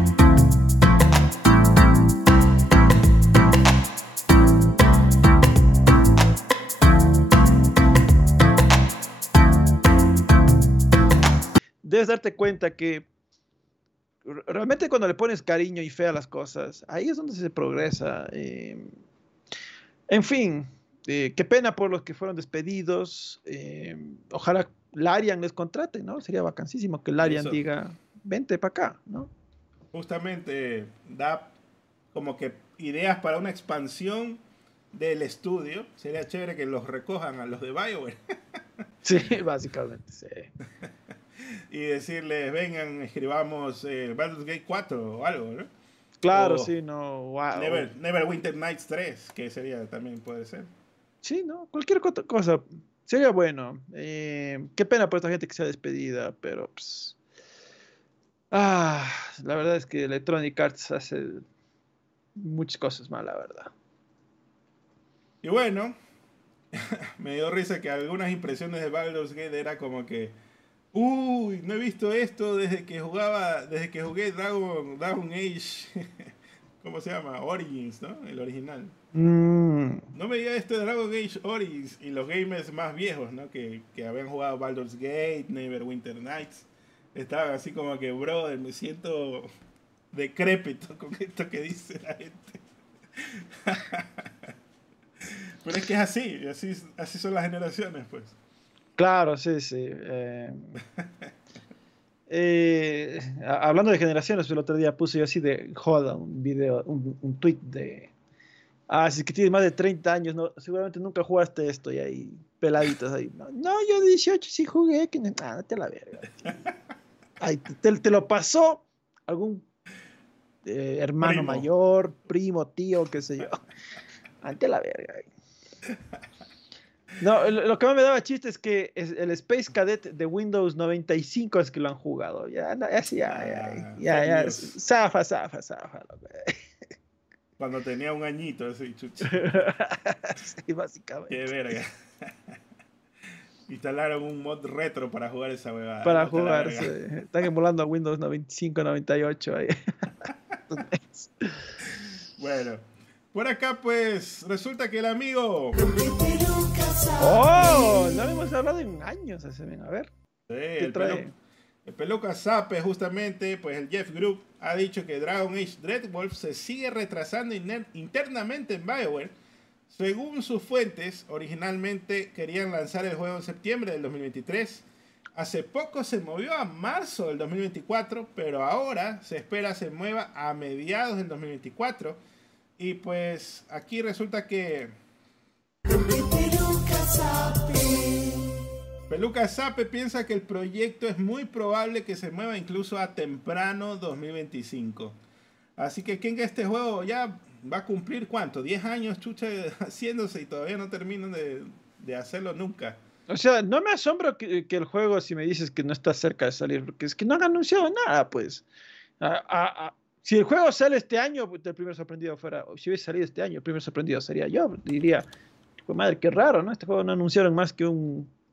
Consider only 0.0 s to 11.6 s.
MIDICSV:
0, 0, Header, 1, 4, 480
1, 0, Start_track
1, 0, Key_signature, -1, "minor"
1, 0, Tempo, 631579
1, 1344, Time_signature, 4, 2, 24, 8
1, 8802, End_track
2, 0, Start_track
2, 0, Title_t, "Synth pluck"
2, 0, Program_c, 0, 84
2, 142, Note_on_c, 0, 53, 81
2, 142, Note_on_c, 0, 57, 71
2, 145, Note_on_c, 0, 60, 74
2, 146, Note_on_c, 0, 64, 89
2, 330, Note_off_c, 0, 53, 0
2, 330, Note_off_c, 0, 57, 0
2, 332, Note_off_c, 0, 60, 0
2, 332, Note_off_c, 0, 64, 0
2, 622, Note_on_c, 0, 53, 84
2, 624, Note_on_c, 0, 57, 78
2, 625, Note_on_c, 0, 60, 74
2, 626, Note_on_c, 0, 64, 90
2, 810, Note_off_c, 0, 53, 0
2, 811, Note_off_c, 0, 57, 0
2, 811, Note_off_c, 0, 60, 0
2, 812, Note_off_c, 0, 64, 0
2, 1102, Note_on_c, 0, 55, 96
2, 1103, Note_on_c, 0, 57, 92
2, 1105, Note_on_c, 0, 60, 89
2, 1106, Note_on_c, 0, 64, 112
2, 1327, Note_off_c, 0, 55, 0
2, 1328, Note_off_c, 0, 57, 0
2, 1328, Note_off_c, 0, 60, 0
2, 1329, Note_off_c, 0, 64, 0
2, 1341, Note_on_c, 0, 55, 93
2, 1343, Note_on_c, 0, 57, 84
2, 1343, Note_on_c, 0, 60, 88
2, 1346, Note_on_c, 0, 64, 106
2, 1688, Note_off_c, 0, 55, 0
2, 1689, Note_off_c, 0, 57, 0
2, 1690, Note_off_c, 0, 60, 0
2, 1691, Note_off_c, 0, 64, 0
2, 1722, Note_on_c, 0, 55, 78
2, 1724, Note_on_c, 0, 57, 71
2, 1725, Note_on_c, 0, 60, 76
2, 1727, Note_on_c, 0, 64, 90
2, 1889, Note_off_c, 0, 55, 0
2, 1890, Note_off_c, 0, 57, 0
2, 1891, Note_off_c, 0, 60, 0
2, 1892, Note_off_c, 0, 64, 0
2, 2065, Note_on_c, 0, 55, 84
2, 2066, Note_on_c, 0, 57, 75
2, 2068, Note_on_c, 0, 60, 75
2, 2070, Note_on_c, 0, 64, 92
2, 2251, Note_off_c, 0, 55, 0
2, 2252, Note_off_c, 0, 57, 0
2, 2253, Note_off_c, 0, 60, 0
2, 2254, Note_off_c, 0, 64, 0
2, 2542, Note_on_c, 0, 55, 80
2, 2543, Note_on_c, 0, 57, 75
2, 2545, Note_on_c, 0, 60, 75
2, 2547, Note_on_c, 0, 64, 94
2, 2730, Note_off_c, 0, 55, 0
2, 2731, Note_off_c, 0, 57, 0
2, 2731, Note_off_c, 0, 60, 0
2, 2733, Note_off_c, 0, 64, 0
2, 3262, Note_on_c, 0, 55, 95
2, 3263, Note_on_c, 0, 57, 86
2, 3264, Note_on_c, 0, 60, 88
2, 3266, Note_on_c, 0, 64, 108
2, 3609, Note_off_c, 0, 55, 0
2, 3609, Note_off_c, 0, 57, 0
2, 3610, Note_off_c, 0, 60, 0
2, 3611, Note_off_c, 0, 64, 0
2, 3641, Note_on_c, 0, 55, 84
2, 3643, Note_on_c, 0, 57, 75
2, 3644, Note_on_c, 0, 60, 74
2, 3645, Note_on_c, 0, 64, 86
2, 3809, Note_off_c, 0, 55, 0
2, 3810, Note_off_c, 0, 57, 0
2, 3810, Note_off_c, 0, 60, 0
2, 3811, Note_off_c, 0, 64, 0
2, 3979, Note_on_c, 0, 55, 83
2, 3981, Note_on_c, 0, 57, 72
2, 3983, Note_on_c, 0, 60, 73
2, 3985, Note_on_c, 0, 64, 91
2, 4169, Note_off_c, 0, 55, 0
2, 4170, Note_off_c, 0, 57, 0
2, 4171, Note_off_c, 0, 60, 0
2, 4171, Note_off_c, 0, 64, 0
2, 4460, Note_on_c, 0, 55, 82
2, 4462, Note_on_c, 0, 57, 76
2, 4463, Note_on_c, 0, 60, 76
2, 4465, Note_on_c, 0, 64, 93
2, 4649, Note_off_c, 0, 55, 0
2, 4650, Note_off_c, 0, 57, 0
2, 4651, Note_off_c, 0, 60, 0
2, 4652, Note_off_c, 0, 64, 0
2, 5180, Note_on_c, 0, 53, 99
2, 5182, Note_on_c, 0, 57, 88
2, 5184, Note_on_c, 0, 60, 88
2, 5186, Note_on_c, 0, 64, 101
2, 5528, Note_off_c, 0, 53, 0
2, 5529, Note_off_c, 0, 57, 0
2, 5530, Note_off_c, 0, 60, 0
2, 5531, Note_off_c, 0, 64, 0
2, 5561, Note_on_c, 0, 53, 82
2, 5562, Note_on_c, 0, 57, 76
2, 5564, Note_on_c, 0, 60, 75
2, 5566, Note_on_c, 0, 64, 91
2, 5729, Note_off_c, 0, 53, 0
2, 5729, Note_off_c, 0, 57, 0
2, 5730, Note_off_c, 0, 60, 0
2, 5731, Note_off_c, 0, 64, 0
2, 5901, Note_on_c, 0, 53, 80
2, 5903, Note_on_c, 0, 57, 73
2, 5903, Note_on_c, 0, 60, 71
2, 5906, Note_on_c, 0, 64, 92
2, 6089, Note_off_c, 0, 53, 0
2, 6090, Note_off_c, 0, 57, 0
2, 6091, Note_off_c, 0, 60, 0
2, 6092, Note_off_c, 0, 64, 0
2, 6382, Note_on_c, 0, 53, 80
2, 6384, Note_on_c, 0, 57, 75
2, 6385, Note_on_c, 0, 60, 73
2, 6387, Note_on_c, 0, 64, 90
2, 6570, Note_off_c, 0, 53, 0
2, 6571, Note_off_c, 0, 57, 0
2, 6571, Note_off_c, 0, 60, 0
2, 6572, Note_off_c, 0, 64, 0
2, 7103, Note_on_c, 0, 53, 95
2, 7103, Note_on_c, 0, 57, 85
2, 7104, Note_on_c, 0, 60, 85
2, 7106, Note_on_c, 0, 64, 107
2, 7449, Note_off_c, 0, 53, 0
2, 7450, Note_off_c, 0, 57, 0
2, 7450, Note_off_c, 0, 60, 0
2, 7451, Note_off_c, 0, 64, 0
2, 7481, Note_on_c, 0, 53, 81
2, 7482, Note_on_c, 0, 57, 74
2, 7483, Note_on_c, 0, 60, 75
2, 7486, Note_on_c, 0, 64, 89
2, 7649, Note_off_c, 0, 53, 0
2, 7649, Note_off_c, 0, 57, 0
2, 7650, Note_off_c, 0, 60, 0
2, 7651, Note_off_c, 0, 64, 0
2, 7821, Note_on_c, 0, 53, 81
2, 7822, Note_on_c, 0, 57, 74
2, 7823, Note_on_c, 0, 60, 74
2, 7825, Note_on_c, 0, 64, 93
2, 8009, Note_off_c, 0, 53, 0
2, 8010, Note_off_c, 0, 57, 0
2, 8011, Note_off_c, 0, 60, 0
2, 8012, Note_off_c, 0, 64, 0
2, 8301, Note_on_c, 0, 53, 81
2, 8303, Note_on_c, 0, 57, 77
2, 8304, Note_on_c, 0, 60, 73
2, 8306, Note_on_c, 0, 64, 92
2, 8490, Note_off_c, 0, 53, 0
2, 8490, Note_off_c, 0, 57, 0
2, 8491, Note_off_c, 0, 60, 0
2, 8492, Note_off_c, 0, 64, 0
2, 8802, End_track
3, 0, Start_track
3, 0, Title_t, "Fretless electric bass"
3, 0, Program_c, 1, 35
3, 145, Note_on_c, 1, 38, 86
3, 385, Note_off_c, 1, 38, 0
3, 385, Note_on_c, 1, 36, 99
3, 675, Note_off_c, 1, 36, 0
3, 764, Note_on_c, 1, 38, 92
3, 947, Note_off_c, 1, 38, 0
3, 1105, Note_on_c, 1, 33, 99
3, 1579, Note_off_c, 1, 33, 0
3, 1724, Note_on_c, 1, 36, 79
3, 1985, Note_off_c, 1, 36, 0
3, 2064, Note_on_c, 1, 33, 92
3, 2248, Note_off_c, 1, 33, 0
3, 2306, Note_on_c, 1, 33, 102
3, 2683, Note_off_c, 1, 33, 0
3, 2683, Note_on_c, 1, 36, 88
3, 2867, Note_off_c, 1, 36, 0
3, 3265, Note_on_c, 1, 33, 110
3, 3555, Note_off_c, 1, 33, 0
3, 3644, Note_on_c, 1, 36, 78
3, 3984, Note_off_c, 1, 36, 0
3, 3984, Note_on_c, 1, 38, 100
3, 4168, Note_off_c, 1, 38, 0
3, 4225, Note_on_c, 1, 36, 106
3, 4516, Note_off_c, 1, 36, 0
3, 4604, Note_on_c, 1, 33, 95
3, 4788, Note_off_c, 1, 33, 0
3, 5185, Note_on_c, 1, 38, 105
3, 5475, Note_off_c, 1, 38, 0
3, 5563, Note_on_c, 1, 36, 80
3, 5824, Note_off_c, 1, 36, 0
3, 5904, Note_on_c, 1, 36, 92
3, 6088, Note_off_c, 1, 36, 0
3, 6146, Note_on_c, 1, 38, 98
3, 6436, Note_off_c, 1, 38, 0
3, 6524, Note_on_c, 1, 36, 93
3, 6708, Note_off_c, 1, 36, 0
3, 7104, Note_on_c, 1, 38, 104
3, 7395, Note_off_c, 1, 38, 0
3, 7483, Note_on_c, 1, 41, 87
3, 7744, Note_off_c, 1, 41, 0
3, 7823, Note_on_c, 1, 38, 88
3, 8064, Note_off_c, 1, 38, 0
3, 8064, Note_on_c, 1, 36, 99
3, 8355, Note_off_c, 1, 36, 0
3, 8443, Note_on_c, 1, 38, 97
3, 8627, Note_off_c, 1, 38, 0
3, 8802, End_track
4, 0, Start_track
4, 0, Title_t, "Drums"
4, 49, Note_on_c, 9, 82, 60
4, 125, Note_off_c, 9, 82, 0
4, 143, Note_on_c, 9, 82, 55
4, 145, Note_on_c, 9, 36, 90
4, 219, Note_off_c, 9, 82, 0
4, 221, Note_off_c, 9, 36, 0
4, 283, Note_on_c, 9, 45, 98
4, 289, Note_on_c, 9, 82, 95
4, 359, Note_off_c, 9, 45, 0
4, 365, Note_off_c, 9, 82, 0
4, 390, Note_on_c, 9, 82, 67
4, 466, Note_off_c, 9, 82, 0
4, 528, Note_on_c, 9, 82, 53
4, 604, Note_off_c, 9, 82, 0
4, 622, Note_on_c, 9, 82, 58
4, 623, Note_on_c, 9, 45, 99
4, 626, Note_on_c, 9, 36, 100
4, 628, Note_on_c, 9, 37, 89
4, 635, Note_on_c, 9, 26, 68
4, 698, Note_off_c, 9, 82, 0
4, 699, Note_off_c, 9, 45, 0
4, 702, Note_off_c, 9, 36, 0
4, 704, Note_off_c, 9, 37, 0
4, 711, Note_off_c, 9, 26, 0
4, 759, Note_on_c, 9, 82, 101
4, 763, Note_on_c, 9, 37, 88
4, 770, Note_on_c, 9, 26, 73
4, 835, Note_off_c, 9, 82, 0
4, 839, Note_off_c, 9, 37, 0
4, 846, Note_off_c, 9, 26, 0
4, 866, Note_on_c, 9, 39, 96
4, 873, Note_on_c, 9, 82, 74
4, 942, Note_off_c, 9, 39, 0
4, 949, Note_off_c, 9, 82, 0
4, 1002, Note_on_c, 9, 82, 55
4, 1078, Note_off_c, 9, 82, 0
4, 1101, Note_on_c, 9, 82, 53
4, 1177, Note_off_c, 9, 82, 0
4, 1253, Note_on_c, 9, 82, 94
4, 1329, Note_off_c, 9, 82, 0
4, 1345, Note_on_c, 9, 36, 125
4, 1346, Note_on_c, 9, 82, 87
4, 1421, Note_off_c, 9, 36, 0
4, 1422, Note_off_c, 9, 82, 0
4, 1481, Note_on_c, 9, 82, 59
4, 1557, Note_off_c, 9, 82, 0
4, 1589, Note_on_c, 9, 82, 57
4, 1665, Note_off_c, 9, 82, 0
4, 1720, Note_on_c, 9, 82, 92
4, 1724, Note_on_c, 9, 36, 98
4, 1726, Note_on_c, 9, 37, 122
4, 1733, Note_on_c, 9, 26, 99
4, 1796, Note_off_c, 9, 82, 0
4, 1800, Note_off_c, 9, 36, 0
4, 1802, Note_off_c, 9, 37, 0
4, 1809, Note_off_c, 9, 26, 0
4, 1833, Note_on_c, 9, 82, 78
4, 1909, Note_off_c, 9, 82, 0
4, 1967, Note_on_c, 9, 82, 59
4, 2043, Note_off_c, 9, 82, 0
4, 2061, Note_on_c, 9, 82, 57
4, 2063, Note_on_c, 9, 37, 91
4, 2064, Note_on_c, 9, 36, 93
4, 2070, Note_on_c, 9, 26, 72
4, 2137, Note_off_c, 9, 82, 0
4, 2139, Note_off_c, 9, 37, 0
4, 2140, Note_off_c, 9, 36, 0
4, 2146, Note_off_c, 9, 26, 0
4, 2203, Note_on_c, 9, 45, 95
4, 2205, Note_on_c, 9, 37, 97
4, 2209, Note_on_c, 9, 82, 95
4, 2213, Note_on_c, 9, 26, 82
4, 2279, Note_off_c, 9, 45, 0
4, 2281, Note_off_c, 9, 37, 0
4, 2285, Note_off_c, 9, 82, 0
4, 2289, Note_off_c, 9, 26, 0
4, 2306, Note_on_c, 9, 36, 90
4, 2310, Note_on_c, 9, 82, 69
4, 2382, Note_off_c, 9, 36, 0
4, 2386, Note_off_c, 9, 82, 0
4, 2449, Note_on_c, 9, 82, 56
4, 2525, Note_off_c, 9, 82, 0
4, 2543, Note_on_c, 9, 82, 57
4, 2544, Note_on_c, 9, 45, 96
4, 2549, Note_on_c, 9, 37, 91
4, 2556, Note_on_c, 9, 26, 67
4, 2619, Note_off_c, 9, 82, 0
4, 2620, Note_off_c, 9, 45, 0
4, 2625, Note_off_c, 9, 37, 0
4, 2632, Note_off_c, 9, 26, 0
4, 2680, Note_on_c, 9, 82, 99
4, 2684, Note_on_c, 9, 37, 85
4, 2691, Note_on_c, 9, 26, 73
4, 2756, Note_off_c, 9, 82, 0
4, 2760, Note_off_c, 9, 37, 0
4, 2767, Note_off_c, 9, 26, 0
4, 2787, Note_on_c, 9, 39, 100
4, 2794, Note_on_c, 9, 82, 74
4, 2863, Note_off_c, 9, 39, 0
4, 2870, Note_off_c, 9, 82, 0
4, 2922, Note_on_c, 9, 82, 58
4, 2998, Note_off_c, 9, 82, 0
4, 3021, Note_on_c, 9, 82, 53
4, 3097, Note_off_c, 9, 82, 0
4, 3172, Note_on_c, 9, 82, 99
4, 3248, Note_off_c, 9, 82, 0
4, 3265, Note_on_c, 9, 36, 123
4, 3266, Note_on_c, 9, 82, 89
4, 3341, Note_off_c, 9, 36, 0
4, 3342, Note_off_c, 9, 82, 0
4, 3399, Note_on_c, 9, 82, 64
4, 3475, Note_off_c, 9, 82, 0
4, 3507, Note_on_c, 9, 82, 55
4, 3583, Note_off_c, 9, 82, 0
4, 3639, Note_on_c, 9, 82, 91
4, 3644, Note_on_c, 9, 36, 102
4, 3645, Note_on_c, 9, 37, 123
4, 3652, Note_on_c, 9, 26, 96
4, 3715, Note_off_c, 9, 82, 0
4, 3720, Note_off_c, 9, 36, 0
4, 3721, Note_off_c, 9, 37, 0
4, 3728, Note_off_c, 9, 26, 0
4, 3750, Note_on_c, 9, 82, 81
4, 3826, Note_off_c, 9, 82, 0
4, 3888, Note_on_c, 9, 82, 63
4, 3964, Note_off_c, 9, 82, 0
4, 3981, Note_on_c, 9, 82, 58
4, 3984, Note_on_c, 9, 36, 96
4, 4057, Note_off_c, 9, 82, 0
4, 4060, Note_off_c, 9, 36, 0
4, 4123, Note_on_c, 9, 45, 92
4, 4125, Note_on_c, 9, 37, 101
4, 4129, Note_on_c, 9, 82, 94
4, 4133, Note_on_c, 9, 26, 80
4, 4199, Note_off_c, 9, 45, 0
4, 4201, Note_off_c, 9, 37, 0
4, 4205, Note_off_c, 9, 82, 0
4, 4209, Note_off_c, 9, 26, 0
4, 4225, Note_on_c, 9, 36, 92
4, 4228, Note_on_c, 9, 82, 71
4, 4301, Note_off_c, 9, 36, 0
4, 4304, Note_off_c, 9, 82, 0
4, 4366, Note_on_c, 9, 82, 54
4, 4442, Note_off_c, 9, 82, 0
4, 4461, Note_on_c, 9, 82, 60
4, 4462, Note_on_c, 9, 45, 93
4, 4465, Note_on_c, 9, 36, 102
4, 4467, Note_on_c, 9, 37, 87
4, 4474, Note_on_c, 9, 26, 74
4, 4537, Note_off_c, 9, 82, 0
4, 4538, Note_off_c, 9, 45, 0
4, 4541, Note_off_c, 9, 36, 0
4, 4543, Note_off_c, 9, 37, 0
4, 4550, Note_off_c, 9, 26, 0
4, 4597, Note_on_c, 9, 82, 99
4, 4673, Note_off_c, 9, 82, 0
4, 4705, Note_on_c, 9, 39, 97
4, 4711, Note_on_c, 9, 82, 73
4, 4781, Note_off_c, 9, 39, 0
4, 4787, Note_off_c, 9, 82, 0
4, 4840, Note_on_c, 9, 82, 55
4, 4916, Note_off_c, 9, 82, 0
4, 4938, Note_on_c, 9, 82, 53
4, 4944, Note_on_c, 9, 37, 97
4, 4952, Note_on_c, 9, 26, 82
4, 5014, Note_off_c, 9, 82, 0
4, 5020, Note_off_c, 9, 37, 0
4, 5028, Note_off_c, 9, 26, 0
4, 5091, Note_on_c, 9, 82, 96
4, 5167, Note_off_c, 9, 82, 0
4, 5183, Note_on_c, 9, 82, 88
4, 5184, Note_on_c, 9, 36, 122
4, 5259, Note_off_c, 9, 82, 0
4, 5260, Note_off_c, 9, 36, 0
4, 5317, Note_on_c, 9, 82, 58
4, 5393, Note_off_c, 9, 82, 0
4, 5427, Note_on_c, 9, 82, 55
4, 5503, Note_off_c, 9, 82, 0
4, 5558, Note_on_c, 9, 82, 94
4, 5563, Note_on_c, 9, 36, 105
4, 5563, Note_on_c, 9, 37, 125
4, 5571, Note_on_c, 9, 26, 99
4, 5634, Note_off_c, 9, 82, 0
4, 5639, Note_off_c, 9, 36, 0
4, 5639, Note_off_c, 9, 37, 0
4, 5647, Note_off_c, 9, 26, 0
4, 5670, Note_on_c, 9, 82, 79
4, 5746, Note_off_c, 9, 82, 0
4, 5807, Note_on_c, 9, 82, 60
4, 5883, Note_off_c, 9, 82, 0
4, 5902, Note_on_c, 9, 82, 58
4, 5903, Note_on_c, 9, 37, 95
4, 5904, Note_on_c, 9, 36, 98
4, 5911, Note_on_c, 9, 26, 74
4, 5978, Note_off_c, 9, 82, 0
4, 5979, Note_off_c, 9, 37, 0
4, 5980, Note_off_c, 9, 36, 0
4, 5987, Note_off_c, 9, 26, 0
4, 6043, Note_on_c, 9, 45, 93
4, 6045, Note_on_c, 9, 37, 97
4, 6048, Note_on_c, 9, 82, 96
4, 6052, Note_on_c, 9, 26, 81
4, 6119, Note_off_c, 9, 45, 0
4, 6121, Note_off_c, 9, 37, 0
4, 6124, Note_off_c, 9, 82, 0
4, 6128, Note_off_c, 9, 26, 0
4, 6145, Note_on_c, 9, 36, 90
4, 6149, Note_on_c, 9, 82, 66
4, 6221, Note_off_c, 9, 36, 0
4, 6225, Note_off_c, 9, 82, 0
4, 6287, Note_on_c, 9, 82, 58
4, 6363, Note_off_c, 9, 82, 0
4, 6380, Note_on_c, 9, 82, 57
4, 6381, Note_on_c, 9, 45, 96
4, 6386, Note_on_c, 9, 37, 85
4, 6394, Note_on_c, 9, 26, 72
4, 6456, Note_off_c, 9, 82, 0
4, 6457, Note_off_c, 9, 45, 0
4, 6462, Note_off_c, 9, 37, 0
4, 6470, Note_off_c, 9, 26, 0
4, 6518, Note_on_c, 9, 82, 101
4, 6522, Note_on_c, 9, 37, 92
4, 6530, Note_on_c, 9, 26, 72
4, 6594, Note_off_c, 9, 82, 0
4, 6598, Note_off_c, 9, 37, 0
4, 6606, Note_off_c, 9, 26, 0
4, 6626, Note_on_c, 9, 39, 102
4, 6632, Note_on_c, 9, 82, 69
4, 6702, Note_off_c, 9, 39, 0
4, 6708, Note_off_c, 9, 82, 0
4, 6761, Note_on_c, 9, 82, 55
4, 6837, Note_off_c, 9, 82, 0
4, 6860, Note_on_c, 9, 82, 51
4, 6936, Note_off_c, 9, 82, 0
4, 7011, Note_on_c, 9, 82, 97
4, 7087, Note_off_c, 9, 82, 0
4, 7104, Note_on_c, 9, 36, 127
4, 7105, Note_on_c, 9, 82, 84
4, 7180, Note_off_c, 9, 36, 0
4, 7181, Note_off_c, 9, 82, 0
4, 7240, Note_on_c, 9, 82, 60
4, 7316, Note_off_c, 9, 82, 0
4, 7347, Note_on_c, 9, 82, 57
4, 7423, Note_off_c, 9, 82, 0
4, 7479, Note_on_c, 9, 82, 94
4, 7483, Note_on_c, 9, 36, 101
4, 7485, Note_on_c, 9, 37, 125
4, 7492, Note_on_c, 9, 26, 100
4, 7555, Note_off_c, 9, 82, 0
4, 7559, Note_off_c, 9, 36, 0
4, 7561, Note_off_c, 9, 37, 0
4, 7568, Note_off_c, 9, 26, 0
4, 7592, Note_on_c, 9, 82, 78
4, 7668, Note_off_c, 9, 82, 0
4, 7727, Note_on_c, 9, 82, 62
4, 7803, Note_off_c, 9, 82, 0
4, 7821, Note_on_c, 9, 82, 55
4, 7824, Note_on_c, 9, 36, 90
4, 7897, Note_off_c, 9, 82, 0
4, 7900, Note_off_c, 9, 36, 0
4, 7963, Note_on_c, 9, 45, 98
4, 7969, Note_on_c, 9, 82, 98
4, 8039, Note_off_c, 9, 45, 0
4, 8045, Note_off_c, 9, 82, 0
4, 8070, Note_on_c, 9, 82, 69
4, 8146, Note_off_c, 9, 82, 0
4, 8207, Note_on_c, 9, 82, 55
4, 8283, Note_off_c, 9, 82, 0
4, 8302, Note_on_c, 9, 45, 94
4, 8302, Note_on_c, 9, 82, 60
4, 8305, Note_on_c, 9, 36, 104
4, 8307, Note_on_c, 9, 37, 90
4, 8315, Note_on_c, 9, 26, 69
4, 8378, Note_off_c, 9, 45, 0
4, 8378, Note_off_c, 9, 82, 0
4, 8381, Note_off_c, 9, 36, 0
4, 8383, Note_off_c, 9, 37, 0
4, 8391, Note_off_c, 9, 26, 0
4, 8438, Note_on_c, 9, 82, 94
4, 8443, Note_on_c, 9, 37, 92
4, 8450, Note_on_c, 9, 26, 72
4, 8514, Note_off_c, 9, 82, 0
4, 8519, Note_off_c, 9, 37, 0
4, 8526, Note_off_c, 9, 26, 0
4, 8545, Note_on_c, 9, 39, 100
4, 8552, Note_on_c, 9, 82, 73
4, 8621, Note_off_c, 9, 39, 0
4, 8628, Note_off_c, 9, 82, 0
4, 8680, Note_on_c, 9, 82, 56
4, 8756, Note_off_c, 9, 82, 0
4, 8779, Note_on_c, 9, 82, 52
4, 8802, Note_off_c, 9, 82, 0
4, 8802, End_track
0, 0, End_of_file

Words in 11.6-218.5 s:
debes darte cuenta que realmente cuando le pones cariño y fe a las cosas, ahí es donde se progresa. eh. en fin, eh, qué pena por los que fueron despedidos. eh, ojalá Larian les contrate, ¿no? Sería vacancísimo que Larian Eso. diga, vente para acá, ¿no? Justamente da como que ideas para una expansión del estudio. Sería chévere que los recojan a los de BioWare Sí, básicamente, sí. y decirles, vengan, escribamos eh, Baldur's Gate 4 o algo, ¿no? Claro, O sí, no, wow. Never, Neverwinter Nights 3, que sería también puede ser. Sí, ¿no? Cualquier co- cosa sería bueno. Eh, qué pena por esta gente que sea despedida, pero pues, ah, la verdad es que Electronic Arts hace muchas cosas mal, la verdad. Y bueno, me dio risa que algunas impresiones de Baldur's Gate era como que, uy, no he visto esto desde que jugaba, desde que jugué Dragon, Dragon Age, ¿cómo se llama? Origins, ¿no? El original. Mm, No veía esto de Dragon Age Origins y los gamers más viejos, ¿no? Que, que habían jugado Baldur's Gate, Neverwinter Nights. Estaban así como que, brother, me siento decrépito con esto que dice la gente. Pero es que es así, así, así son las generaciones, pues. Claro, sí, sí. eh. Eh, hablando de generaciones, el otro día puse yo así de joda un video, un, un tweet de. Ah, si es que tienes más de 30 años, no, seguramente nunca jugaste esto y ahí peladitos ahí. No, no, yo de 18 sí jugué, que no, ah, a la verga. Ay, te, te lo pasó algún eh, hermano Primo. mayor, primo, tío, qué sé yo. Ante la verga. No, lo que más me daba chiste es que es el Space Cadet de Windows 95 es que lo han jugado. Ya, ya, ya, Ah, ya, ya, ya, Dios. zafa, zafa, zafa. Cuando tenía un añito, así, chucha. Sí, básicamente. Qué verga. Instalaron un mod retro para jugar esa huevada. Para jugar, sí. están emulando a Windows 95, 98 ahí. Bueno, por acá pues resulta que el amigo... ¡Oh! No hemos hablado en años ese men. A ver. Sí, ¿Qué el, trae? pelu- el peluca Zape justamente, pues el Jeff Group ha dicho que Dragon Age Dreadwolf se sigue retrasando internamente en BioWare. Según sus fuentes, originalmente querían lanzar el juego en septiembre del 2023. Hace poco se movió a marzo del 2024, pero ahora se espera se mueva a mediados del 2024. Y pues aquí resulta que Peluca Zape piensa que el proyecto es muy probable que se mueva incluso a temprano 2025. Así que que este juego ya va a cumplir cuánto, 10 años chucha haciéndose y todavía no terminan de, hacerlo nunca. O sea, no me asombro que, el juego, si me dices que no está cerca de salir, porque es que no han anunciado nada, pues. Si el juego sale este año, el primer sorprendido fuera, si hubiese salido este año, el primer sorprendido sería yo. Diría, pues madre, qué raro, ¿no? Este juego no anunciaron más que un,